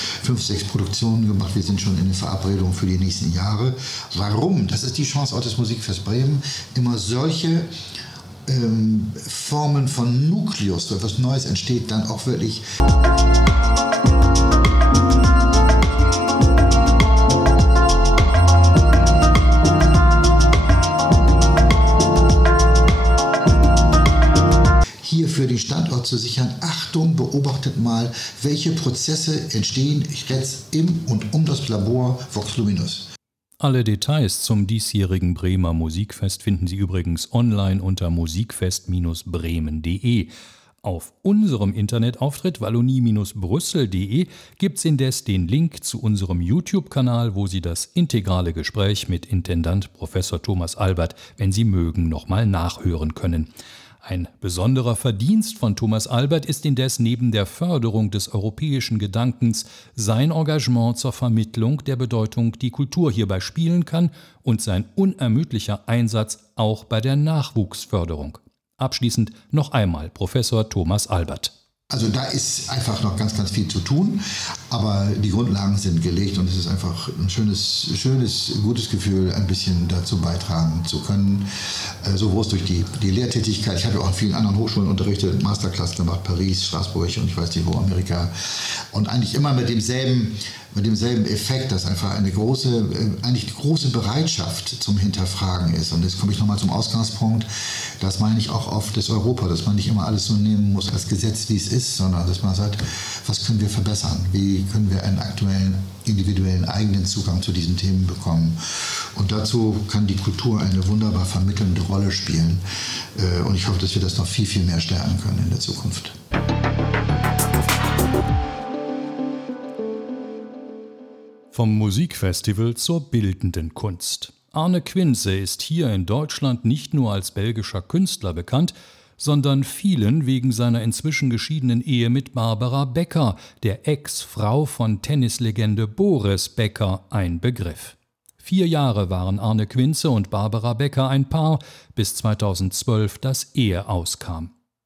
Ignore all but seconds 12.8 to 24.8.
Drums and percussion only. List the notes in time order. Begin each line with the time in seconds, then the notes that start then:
12.88 kick, shaker
13.04 low woodblock, shaker
13.18 shaker
13.34 shaker
13.47 kick, cross-stick, shaker
13.63 shaker
13.77 shaker
13.92 low woodblock, shaker
14.06 kick, shaker
14.22 djembe slap, djembe tone, djembe bass, shaker
14.35 shaker
14.51 djembe slap, djembe tone, shaker
14.65 kick, cross-stick, shaker
14.81 low woodblock, shaker
14.95 djembe tone, djembe bass, shaker
15.10 djembe slap, shaker
15.24 kick, shaker
15.40 shaker
15.53 djembe tone, shaker
15.69 djembe tone, low woodblock, shaker
15.82 kick, cross-stick, shaker
15.99 djembe bass, shaker
16.12 shaker
16.28 djembe slap, shaker
16.41 kick, shaker
16.58 djembe slap, djembe tone, djembe bass, low woodblock, shaker
16.71 shaker
16.86 djembe slap, djembe tone, shaker
17.00 kick, cross-stick, shaker
17.17 shaker
17.30 djembe tone, shaker
17.46 djembe slap, low woodblock, shaker
17.59 kick, shaker
17.76 shaker
17.89 shaker
18.05 shaker
18.18 kick, cross-stick, shaker
18.34 low woodblock, shaker
18.48 shaker
18.64 shaker
18.77 kick, shaker
18.93 djembe slap, djembe tone, djembe bass, low woodblock, shaker
19.07 shaker
19.21 djembe slap, djembe tone, shaker
19.35 kick, cross-stick, shaker
19.52 shaker
19.64 djembe tone, djembe bass, shaker
19.80 djembe slap, low woodblock, shaker
19.94 kick, shaker
20.11 shaker
20.23 djembe tone, shaker
20.39 djembe tone, shaker
20.53 kick, cross-stick, shaker
20.69 djembe bass, low woodblock, shaker
20.83 shaker
20.99 djembe slap, shaker
21.12 kick, shaker
21.27 djembe slap, djembe tone, djembe bass, shaker
21.42 shaker
21.57 djembe slap, djembe tone, low woodblock, shaker
21.71 kick, cross-stick, shaker
21.87 shaker
22.00 djembe tone, shaker
22.16 djembe slap, shaker
22.30 kick, shaker
22.45 low woodblock, shaker
22.59 shaker
22.75 shaker
22.88 kick, cross-stick, shaker
23.05 shaker
23.18 shaker
23.33 low woodblock, shaker
23.47 kick, shaker
23.63 djembe slap, djembe tone, djembe bass, shaker
23.77 shaker
23.92 djembe slap, djembe tone, shaker
24.06 kick, cross-stick, shaker
24.22 low woodblock, shaker
24.35 djembe tone, djembe bass, shaker
24.51 djembe slap, shaker
24.65 kick, shaker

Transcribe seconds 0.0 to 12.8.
Fünf, sechs Produktionen gemacht. Wir sind schon in den Verabredungen für die nächsten Jahre. Warum? Das ist die Chance auch des Musikfest Bremen, immer solche ähm, Formen von Nukleus, wo etwas Neues entsteht, dann auch wirklich